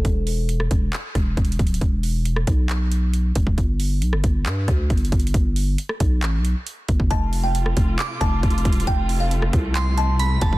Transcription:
<<
  \new Staff \with { instrumentName = "Synth bell" } { \time 4/4 \key f \lydian \tempo 4 = 136 r1 | r1 | r1 | r1 |
r2 d'''2 | r2 c'''4 b''8 a''8 | }
  \new Staff \with { instrumentName = "Kalimba" } { \time 4/4 \key f \lydian r1 | r1 | r1 | r1 |
a''8. g''4.~ g''16 a''4. | g''8. f''4.~ f''16 a''4. | }
  \new Staff \with { instrumentName = "String section" } { \time 4/4 \key f \lydian r1 | r1 | r1 | r1 |
<c a f'>1~ | <c a f'>1 | }
  \new Staff \with { instrumentName = "808-style bass" } { \clef bass \time 4/4 \key f \lydian e,,4. e,,8 r8 e,,8 e,,8 d,,8 | e,,4. b,,2 e,,8 | g,,4 b,,16 g,,16 g,,8 g,8 d,8 g,,8 g,,8 | g,,4 r8 b,,8 a,,16. b,,16. r8. g,,8 |
f,,4. f,,8 r8 f,,8 f,,8 e,,8 | f,,4. c,2 f,,8 | }
  \new DrumStaff \with { instrumentName = "Drums" } \drummode { \time 4/4 <hh bd>8 hho8 hh16 ss16 <hh bd>8 <hc hh>8 <hh bd ss>8 \tuplet 3/2 { <hh bd>16 hh16 hh16 <hh bd>16 hh16 hh16 } | <hh bd>8 hho8 hh16 ss16 <hh bd>8 <hc hh>8 hh8 hh8 <hh bd>16 bd16 | <hh bd>8 hho8 hh16 ss16 <hh bd>8 <hc hh>8 <hh bd ss>8 \tuplet 3/2 { <hh bd>16 hh16 hh16 <hh bd>16 hh16 hh16 } | <hh bd>8 hho8 hh16 ss16 <hh bd>8 <hc hh>8 hh8 hh8 <hh bd>16 bd16 |
<hh bd>8 hho8 hh16 ss16 <hh bd>8 <hc hh>8 <hh bd ss>8 \tuplet 3/2 { <hh bd>16 hh16 hh16 <hh bd>16 hh16 hh16 } | <hh bd>8 hho8 hh16 ss16 <hh bd>8 <hc hh>8 hh8 hh8 <hh bd>16 bd16 | }
>>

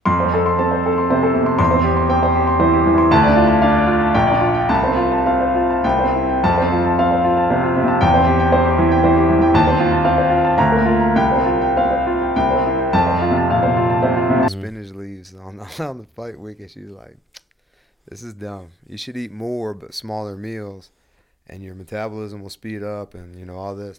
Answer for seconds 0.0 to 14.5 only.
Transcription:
<<
  \new Staff \with { instrumentName = "Grand piano" } { \time 3/4 \key f \major \tempo 4 = 114 << { c'''8 r2 r8 | c'''8 r2 r8 | a''8 r4. g''8 r8 | a''8 r4. g''8 r8 |
a''8 r2 r8 | g''8 r2 r8 | a''8 r4. bes''8 r8 | g''8 r4. g''8 r8 |
a''8 r2 r8 | } \\ { r16 c''16 a'16 c'''16 a''16 c''16 a'16 c'''16 c''16 a'16 c16 c'''16 | r16 c''16 g'16 c'''16 g''16 c''16 g'16 c'''16 c''16 g'16 e16 c'''16 | r16 d''16 f'16 a''16 f''16 d''16 f'16 a''16 r16 d''16 f'16 g''16 | r16 c''16 f'16 a''16 f''16 c''16 f'16 a''16 r16 c''16 e'16 g''16 |
r16 c''16 f'16 a''16 f''16 c''16 f'16 a''16 c''16 f'16 c16 a''16 | r16 c''16 g'16 g''16 c''16 g'16 e16 g''16 c''16 g'16 e16 g''16 | r16 c''16 f'16 a''16 f''16 c''16 f'16 a''16 r16 bes'16 f'16 bes''16 | r16 c''16 f'16 g''16 f''16 c''16 f'16 g''16 r16 c''16 e'16 g''16 |
r16 c''16 f'16 a''16 f''16 c''16 f'16 a''16 c''16 f'16 c16 a''16 | } >> }
  \new Staff \with { instrumentName = "Grand piano" } { \clef bass \time 3/4 \key f \major \tuplet 3/2 { f,8 c'4 } c'8 r8 \tuplet 3/2 { c4 c8 } | \tuplet 3/2 { e,8 c'4 } c'8 r8 \tuplet 3/2 { e4 e8 } | \tuplet 3/2 { d,8 d'4 } d'8 r8 \tuplet 3/2 { bes,,8 d'4 } | \tuplet 3/2 { c,8 c'4 } c'8 r8 \tuplet 3/2 { c,8 c'4 } |
\tuplet 3/2 { f,8 c'4 } c'8 r8 \tuplet 3/2 { c4 c8 } | \tuplet 3/2 { e,8 c'4 } c'8 r8 \tuplet 3/2 { e4 e8 } | \tuplet 3/2 { ees,8 c'4 } c'8 r8 \tuplet 3/2 { d,8 bes4 } | \tuplet 3/2 { c,8 c'4 } c'8 r8 \tuplet 3/2 { c,8 c'4 } |
\tuplet 3/2 { f,4 c8 bes,8 c4 c4 c8 } | }
>>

